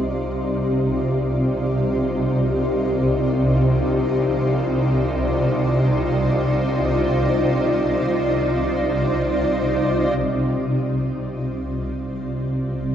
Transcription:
Already playing: synth drone C2 C3, ambient pad D#4 F4 C5 D5
10.19 synth drone C2 C3

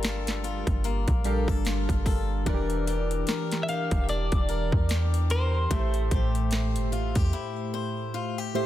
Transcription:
Already playing: 808-style bass G1, synth keys G3 D4 G4 A#4 F5, steel-string acoustic guitar G3 F4, clean electric guitar A#4
0.03 steel-string acoustic guitar A4, snare, closed hi-hat
0.27 snare, closed hi-hat
0.44 steel-string acoustic guitar F4, closed hi-hat
0.67 808-style bass G1, kick, closed hi-hat
0.84 steel-string acoustic guitar A#3, closed hi-hat
1.08 808-style bass A#1, kick, closed hi-hat
1.24 synth keys G3 D4 A4 A#4 F5, steel-string acoustic guitar G4, closed hi-hat
1.48 808-style bass G1, steel-string acoustic guitar A4, kick
1.65 steel-string acoustic guitar F4, snare, closed hi-hat
1.89 808-style bass G1, kick, closed hi-hat
2.06 steel-string acoustic guitar A4, kick, open hi-hat
2.45 808-style bass E1, synth keys E3 D4 F4 A#4 D5, steel-string acoustic guitar E3 A#4, kick, closed hi-hat
2.54 synth keys G4
2.70 closed hi-hat
2.87 steel-string acoustic guitar G4, closed hi-hat
3.11 closed hi-hat
3.27 steel-string acoustic guitar A#4, snare, closed hi-hat
3.52 snare, closed hi-hat
3.63 clean electric guitar E5
3.68 steel-string acoustic guitar G4, clean electric guitar F5, closed hi-hat
3.91 808-style bass E1, kick, closed hi-hat
4.09 steel-string acoustic guitar D4, clean electric guitar D5, closed hi-hat
4.32 808-style bass E1, kick, closed hi-hat
4.49 steel-string acoustic guitar A#4, closed hi-hat
4.72 808-style bass E2, kick
4.89 steel-string acoustic guitar G4, snare, closed hi-hat
5.14 closed hi-hat
5.30 steel-string acoustic guitar A#4, clean electric guitar C5, closed hi-hat
5.70 808-style bass A1, synth keys A2 A3 G4 A#4 E5, steel-string acoustic guitar A3 C5, kick, closed hi-hat
5.79 synth keys C5
5.94 closed hi-hat
6.11 808-style bass A1, steel-string acoustic guitar G4, kick, closed hi-hat
6.35 closed hi-hat
6.51 steel-string acoustic guitar C5, snare, closed hi-hat
6.75 808-style bass G1, closed hi-hat
6.92 808-style bass A1, steel-string acoustic guitar F4, closed hi-hat
7.15 808-style bass E2, steel-string acoustic guitar G4, kick, closed hi-hat
7.33 steel-string acoustic guitar E4
7.74 steel-string acoustic guitar C5
8.14 steel-string acoustic guitar F4
8.38 steel-string acoustic guitar G4
8.54 synth keys A2 A3 G4 C5 E5, steel-string acoustic guitar C5

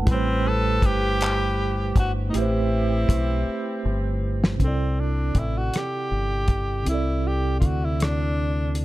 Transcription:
0.02 tine electric piano A3 E4
0.07 fingered electric bass A1, tine electric piano G3, horn section E4 G4 B4, kick, closed hi-hat
0.11 tenor saxophone C4, tine electric piano B4 C5
0.49 tenor saxophone A4
0.82 fingered electric bass G1, tenor saxophone G4, kick, closed hi-hat
1.21 clap, closed hi-hat
1.96 fingered electric bass G1, tenor saxophone F#4, kick, closed hi-hat
2.29 tine electric piano A3 E4, tenor saxophone D#4, horn section G4
2.33 fingered electric bass A1, horn section C4 E4, tenor saxophone E4, tine electric piano G4, closed hi-hat
2.38 tine electric piano B4 C5
3.09 fingered electric bass B1, kick, closed hi-hat
3.85 fingered electric bass G1
4.44 snare
4.55 tine electric piano C3 C4
4.60 fingered electric bass C2, tenor saxophone C4, tine electric piano D4, kick, closed hi-hat
4.64 tine electric piano E4 A4 D5
5.00 tenor saxophone D4
5.35 fingered electric bass A1, tenor saxophone E4, kick, closed hi-hat
5.58 tenor saxophone F#4
5.74 tenor saxophone G4, cross-stick, closed hi-hat
6.11 fingered electric bass G1
6.48 kick, closed hi-hat
6.82 tine electric piano C3 C4, closed hi-hat
6.87 fingered electric bass C2, tine electric piano E4, tenor saxophone E4
6.91 tine electric piano A4 D5
7.27 tenor saxophone G4
7.60 fingered electric bass D2, tenor saxophone F4, kick, closed hi-hat
7.66 tenor saxophone F#4
7.85 tenor saxophone E4
8.00 tenor saxophone D4, cross-stick, closed hi-hat
8.75 closed hi-hat

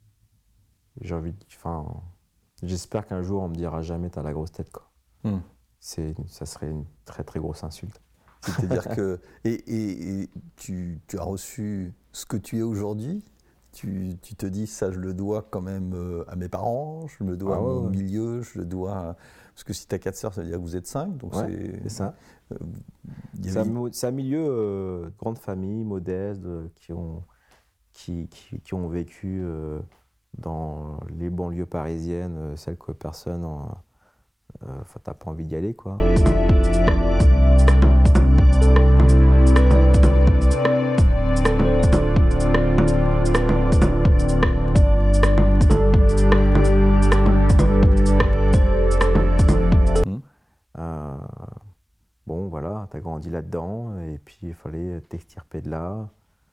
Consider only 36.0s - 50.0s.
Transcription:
Already playing: sub bass F1, analog synth pad F3 C4 A4 E5, synth texture D4 D5, tine electric piano E4 F4 A4
36.16 kick, shaker
36.26 low bongo, shaker
36.49 kick
36.64 shaker
36.73 shaker
36.87 kick, cross-stick
37.19 sub bass C2, analog synth pad C3, kick, shaker
37.59 shaker
37.68 cross-stick, shaker
37.82 low bongo
38.05 kick, shaker
38.13 analog synth pad E4 D5, low bongo, shaker
38.38 kick
38.53 shaker
38.61 tine electric piano A4, shaker
38.76 cross-stick
39.00 low bongo
39.09 shaker
39.47 shaker
39.56 tine electric piano B4, cross-stick, shaker
39.71 low bongo, shaker
39.75 tine electric piano D5
39.94 kick, shaker
40.03 low bongo, shaker
40.27 kick
40.41 shaker
40.51 shaker
40.65 cross-stick
40.98 sub bass D1, analog synth pad D3, synth texture D4 D5, kick, shaker
41.15 analog synth pad F4
41.36 shaker
41.45 tine electric piano A4, cross-stick, shaker
41.59 low bongo
41.65 tine electric piano C5
41.79 tine electric piano D5, shaker
41.83 kick
41.93 low bongo, shaker
42.16 kick
42.31 shaker
42.40 shaker
42.54 cross-stick
42.78 low bongo
42.88 shaker
43.25 shaker
43.34 tine electric piano B4, cross-stick, shaker
43.49 low bongo
43.72 kick, shaker
43.82 low bongo, shaker
44.05 kick
44.19 shaker
44.29 shaker
44.43 kick, cross-stick
44.75 sub bass G1, analog synth pad G3, tine electric piano D5, kick, shaker
44.84 analog synth pad D4
45.14 shaker
45.23 analog synth pad G4, cross-stick, shaker
45.38 low bongo
45.61 kick, shaker
45.70 tine electric piano A4, low bongo, shaker
45.79 analog synth pad A4
45.94 kick
46.09 shaker
46.18 shaker
46.32 cross-stick
46.55 low bongo
46.65 shaker
47.03 shaker
47.12 cross-stick, shaker
47.26 low bongo
47.50 kick, shaker
47.59 tine electric piano B4, low bongo, shaker
47.83 kick
47.97 shaker
48.06 shaker
48.20 kick, cross-stick
48.53 sub bass F1, analog synth pad F3, tine electric piano C5, kick, shaker
48.79 analog synth pad C4
48.91 shaker
49.01 cross-stick, shaker
49.15 analog synth pad E5, low bongo
49.39 kick, shaker
49.49 low bongo, shaker
49.72 kick
49.86 shaker
49.96 tine electric piano A4, shaker

